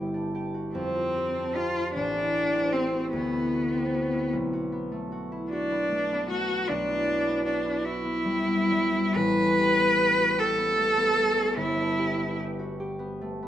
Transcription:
Already playing: G1 B3 D4 E4 G4 D5
0.14 D4
0.35 G4
0.54 F#4
0.75 F2 C4
0.95 F4
1.16 G4
1.36 D4
1.55 F4 G4
1.76 F4
1.94 A1 D4
2.15 E4
2.34 G4
2.54 C4
2.73 C4 G4
2.93 F#4
3.12 D2 B3
3.32 E4
3.53 F#4
3.73 C4
3.94 F#4
4.14 E4
4.33 B1
4.53 F#4
4.72 B3
4.92 A3
5.12 F#4
5.32 E4
5.51 D4 F#4
5.71 B3
5.92 A3
6.12 B3
6.30 A3 F#4
6.50 F#4
6.68 B1 D4
6.89 E4
7.07 F#4
7.26 B3
7.45 D4 F#4
7.64 E4
7.84 E4 F#4
8.05 B3
8.25 G3
8.47 B3
8.71 G3
8.95 E4
9.15 A1 B4
9.37 C#4
9.59 G4
9.79 B3
9.99 G4
10.18 F#4
10.38 G4 A4
10.58 B3
10.77 A3
10.96 B3
11.16 A3
11.36 C#4
11.56 G1 E4
11.77 D4
11.99 G4
12.18 B3
12.40 G4
12.59 F#4
12.80 G4
12.99 B3
13.21 A3
13.43 B3

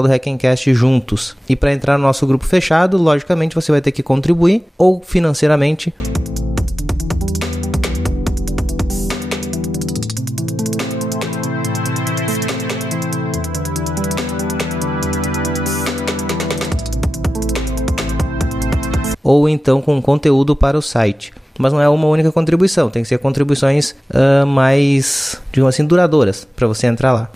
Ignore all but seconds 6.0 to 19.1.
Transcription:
Already playing: A1 A2 C3 E3 A3 C4
6.05 closed hi-hat
6.15 A1 E3, kick, closed hi-hat
6.26 closed hi-hat
6.36 C3, closed hi-hat
6.58 E1 E2, kick, closed hi-hat
6.68 closed hi-hat
6.78 D3, closed hi-hat
6.89 E1, kick, closed hi-hat
7.00 E3, closed hi-hat
7.10 E2, kick, closed hi-hat
7.21 G3, closed hi-hat
7.28 closed hi-hat
7.35 closed hi-hat
7.41 B3, finger snap, snare, closed hi-hat
7.53 closed hi-hat
7.63 G3, closed hi-hat
7.74 B1, kick, closed hi-hat
7.84 E3, finger snap, snare, closed hi-hat
7.95 E2, closed hi-hat
8.05 E1 D3, kick, closed hi-hat
8.27 E1 E2, kick, closed hi-hat
8.37 closed hi-hat
8.48 D3, closed hi-hat
8.58 E1, kick, closed hi-hat
8.69 E3, closed hi-hat
8.79 E1, kick, closed hi-hat
8.90 G3, open hi-hat
9.10 B3, finger snap, snare
9.22 closed hi-hat
9.31 G3, finger snap, snare, closed hi-hat
9.43 closed hi-hat
9.53 E3, closed hi-hat
9.64 closed hi-hat
9.74 D3, closed hi-hat
9.81 closed hi-hat
9.88 closed hi-hat
9.96 A2 A3 C4 E4 C5, closed hi-hat
10.03 closed hi-hat
10.10 closed hi-hat
10.17 C3, closed hi-hat
10.27 closed hi-hat
10.38 E3, closed hi-hat
10.48 closed hi-hat
10.59 A3, closed hi-hat
10.66 closed hi-hat
10.73 closed hi-hat
10.79 C4, finger snap, snare, closed hi-hat
10.91 closed hi-hat
11.01 A3, closed hi-hat
11.12 closed hi-hat
11.21 E3, finger snap, snare, closed hi-hat
11.33 closed hi-hat
11.43 C3, closed hi-hat
11.65 A2, closed hi-hat
11.75 closed hi-hat
11.86 C3, closed hi-hat
11.96 closed hi-hat
12.07 E3, closed hi-hat
12.17 closed hi-hat
12.28 A3, closed hi-hat, open hi-hat
12.35 closed hi-hat
12.42 closed hi-hat
12.48 C4, finger snap, snare, closed hi-hat
12.60 closed hi-hat
12.70 A3, finger snap, snare, closed hi-hat
12.81 closed hi-hat
12.91 E3, closed hi-hat
13.02 closed hi-hat
13.13 C3, closed hi-hat
13.34 E2 G3 D4 E4 B4, closed hi-hat
13.44 closed hi-hat
13.55 D3, closed hi-hat
13.65 closed hi-hat
13.76 E3, closed hi-hat
13.86 closed hi-hat
13.97 G3, closed hi-hat
14.04 closed hi-hat
14.11 closed hi-hat
14.17 B3, finger snap, snare, closed hi-hat
14.29 closed hi-hat
14.39 G3, closed hi-hat
14.50 closed hi-hat
14.60 E3, finger snap, snare, closed hi-hat
14.71 closed hi-hat
14.82 D3, closed hi-hat
15.03 E2, closed hi-hat
15.13 closed hi-hat
15.24 D3, closed hi-hat
15.34 closed hi-hat
15.45 E3, closed hi-hat
15.55 closed hi-hat
15.66 G3, open hi-hat
15.86 B3, finger snap, snare
15.98 closed hi-hat
16.08 G3, finger snap, snare, closed hi-hat
16.19 closed hi-hat
16.29 E3, snare, closed hi-hat
16.40 snare, closed hi-hat
16.51 D3, snare, closed hi-hat
16.58 snare, closed hi-hat
16.65 closed hi-hat
16.72 A1 A2 A3 C4 C5, kick, closed hi-hat
16.79 closed hi-hat
16.86 closed hi-hat
16.93 C3, closed hi-hat
17.03 A1, kick, closed hi-hat
17.14 E3, closed hi-hat
17.24 A1, kick, closed hi-hat
17.35 A3, closed hi-hat
17.42 closed hi-hat
17.49 closed hi-hat
17.55 C4, finger snap, snare, closed hi-hat
17.67 closed hi-hat
17.77 A3, closed hi-hat
17.88 A1, kick, closed hi-hat
17.98 E3, finger snap, snare, closed hi-hat
18.09 closed hi-hat
18.20 A1 C3, kick, closed hi-hat
18.41 A1 A2, kick, closed hi-hat
18.51 closed hi-hat
18.62 C3, closed hi-hat
18.72 A1, kick, closed hi-hat
18.83 E3, closed hi-hat
18.94 A1, kick, closed hi-hat
19.04 A3, closed hi-hat, open hi-hat
19.11 closed hi-hat

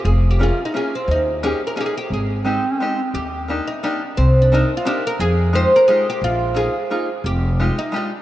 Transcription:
0.05 F1 G#4
0.31 G4
0.39 A#3 C#4 F4 G#4
0.65 D#4
0.74 A#3 C#4 F4 G#4
0.95 C4
1.08 D#2 D#4
1.43 A#3 C#4 D#4 G4 G#4
1.67 A#4
1.76 A#3 C#4 D#4 G#4
1.81 G4
1.86 G#4
1.97 G4
2.10 G#1 G#4
2.44 G#3 C4 D#4 G4
2.71 C#4
2.79 G#3 C4 D#4 G4
3.14 D#2 G4
3.48 A#3 D4 D#4 G4
3.68 D#4
3.83 A#3 D4 D#4 G4
4.17 C2 C4
4.42 D4
4.52 C4 D4 D#4 A#4
4.77 F4
4.85 C4 D4 D#4 G4 A#4
5.07 A#4
5.19 F2 G#4
5.53 G#3 D#4 F4 G4 C5
5.76 A#4
5.88 G#3 D#4 F4 G4 G#4
6.10 G4
6.22 A#1 F4
6.54 A#3 D#4 F4 G#4
6.90 A#3 D#4 F4 G#4
7.24 F1 G4
7.60 G#3 D#4 F4 G4
7.79 D#4
7.92 G#3 D#4 F4 G4
7.96 D4

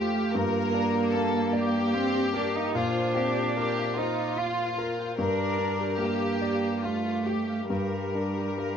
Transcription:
Already playing: F2 A3 F4 G4 A4 C5 F5
0.15 F5
0.33 G2 A#3 G4 A#4
0.74 D4 D5
0.94 G4
1.13 A#3 A4 F5
1.34 D5
1.52 G4 D5
1.93 C4 F5
2.15 G4
2.34 D4 A#4
2.56 D#4 F5
2.75 A#2 D4 F4 C5
3.16 C4 G4 F5
3.57 G4 A#4 C6
3.78 F5
3.97 D#4 F4 C5
4.18 D5
4.37 F4 F5
4.78 A#4
4.99 G5
5.18 G2 D4 G4 A#4
5.58 D4
5.80 G4
5.99 A#3 G4 A#4 F5
6.22 D5
6.42 G4 D5
6.83 A3 F4 F5
7.06 G4
7.26 G4
7.49 F5
7.70 G2 G3 G4 A#4
8.15 D4 D5
8.37 G4
8.58 A#4 F5

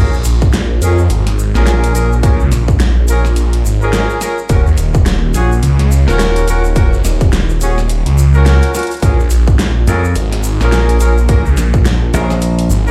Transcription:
Already playing: A#1 C#4 F4 G#4 A#4
0.13 A#1, shaker
0.24 A#1, closed hi-hat, shaker
0.42 kick, shaker
0.53 snare, closed hi-hat, shaker
0.82 F2 C#4 F4 G#4 A#4, closed hi-hat, shaker
0.98 shaker
1.10 G#1, closed hi-hat, shaker
1.27 snare, closed hi-hat
1.39 shaker
1.55 A#1 C#4 F4 G#4 A#4, snare, shaker
1.58 snare
1.61 snare
1.64 snare
1.67 snare, closed hi-hat, shaker
1.71 snare
1.75 snare
1.79 snare
1.84 closed hi-hat, shaker
1.95 A#1 C#4 F4 G#4 A#4, closed hi-hat, shaker
2.12 shaker
2.23 C#4 F4 G#4 A#4, kick, closed hi-hat, shaker
2.40 C#2, shaker
2.51 A#1, snare, closed hi-hat, shaker
2.68 kick, shaker
2.80 snare, closed hi-hat, shaker
3.08 A#1 C#4 F4 G#4 A#4, closed hi-hat, shaker
3.25 snare, shaker
3.36 closed hi-hat, shaker
3.53 closed hi-hat
3.65 G#1, shaker
3.81 C#4 F4 G#4 A#4, shaker
3.93 snare, closed hi-hat, shaker
4.10 shaker
4.21 C#4 F4 G#4 A#4, snare, closed hi-hat, shaker
4.38 shaker
4.49 D#1 C#4 F4 F#4 A#4, kick, closed hi-hat, shaker
4.66 D#2, shaker
4.78 D#1, closed hi-hat, shaker
4.94 kick, shaker
5.06 snare, closed hi-hat, shaker
5.34 A#1 C#4 F4 F#4 G#4, closed hi-hat, shaker
5.52 shaker
5.63 C#2, closed hi-hat, shaker
5.79 snare, closed hi-hat
5.92 shaker
6.08 D#1 C#4 F4 F#4 A#4, snare, shaker
6.19 snare, closed hi-hat, shaker
6.36 closed hi-hat, shaker
6.48 D#1 C#4 F4 F#4 A#4, closed hi-hat, shaker
6.64 shaker
6.76 C#4 F4 F#4 A#4, kick, closed hi-hat, shaker
6.92 F#1, shaker
7.04 D#1, snare, closed hi-hat, shaker
7.21 kick, closed hi-hat, shaker
7.32 snare, closed hi-hat, shaker
7.49 shaker
7.61 D#1 C#4 F4 F#4 G#4, closed hi-hat, shaker
7.78 snare, shaker
7.89 closed hi-hat, shaker
8.06 C#2, closed hi-hat
8.18 shaker
8.34 C#4 F4 F#4 A#4, shaker
8.46 snare, closed hi-hat, shaker
8.62 closed hi-hat, shaker
8.74 C#4 F4 F#4 A#4, snare, closed hi-hat, shaker
8.79 closed hi-hat
8.83 closed hi-hat
8.87 closed hi-hat, shaker
8.91 closed hi-hat
8.94 closed hi-hat
8.97 closed hi-hat
9.00 A#1 C#4 F4 G#4 A#4, kick, closed hi-hat, shaker
9.03 closed hi-hat
9.19 A#1, shaker
9.30 A#1, closed hi-hat, shaker
9.48 kick, shaker
9.59 snare, closed hi-hat, shaker
9.87 F2 C#4 F4 G#4 A#4, closed hi-hat, shaker
10.04 shaker
10.15 G#1, closed hi-hat, shaker
10.32 snare, closed hi-hat
10.44 shaker
10.60 A#1 C#4 F4 G#4 A#4, snare, shaker
10.72 snare, closed hi-hat, shaker
10.89 closed hi-hat, shaker
11.00 A#1 C#4 F4 G#4 A#4, closed hi-hat, shaker
11.18 shaker
11.29 C#4 F4 G#4 A#4, kick, closed hi-hat, shaker
11.46 C#2, shaker
11.57 A#1, snare, closed hi-hat, shaker
11.74 kick, shaker
11.85 snare, closed hi-hat, shaker
12.14 A#1 C#4 F4 G#4 A#4, closed hi-hat, shaker
12.30 snare, shaker
12.41 closed hi-hat, shaker
12.59 closed hi-hat
12.70 G#1, shaker
12.87 C#4 F4 G#4 A#4, shaker

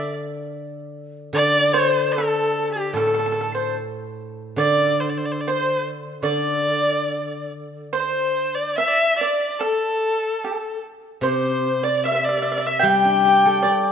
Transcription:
Already playing: D3 D5 E5
1.33 D3 D5
1.73 C5
2.11 A4
2.18 A4
2.72 G4
2.93 A2 A4
3.07 A4
3.14 A4
3.19 A4
3.26 A4
3.32 A4
3.41 A4
3.55 C5
4.56 D3 D5
5.00 C5
5.09 D5
5.18 C5
5.26 D5
5.32 C5
5.41 D5
5.48 C5
6.22 D3 D5
6.27 D5
7.93 C5
7.97 C5
8.55 D5
8.76 E5
8.87 D5 E5
8.92 E5
9.15 D5 E5
9.19 D5
9.59 A4
10.11 G4
10.44 A4
11.21 C3 C5
11.83 D5
12.03 E5
12.12 E5
12.23 D5 E5
12.29 E5
12.37 E5
12.42 E5
12.52 E5
12.57 E5
12.67 E5
12.79 G3 G5
12.85 G5
13.04 D4
13.25 G4
13.46 A4
13.62 D5

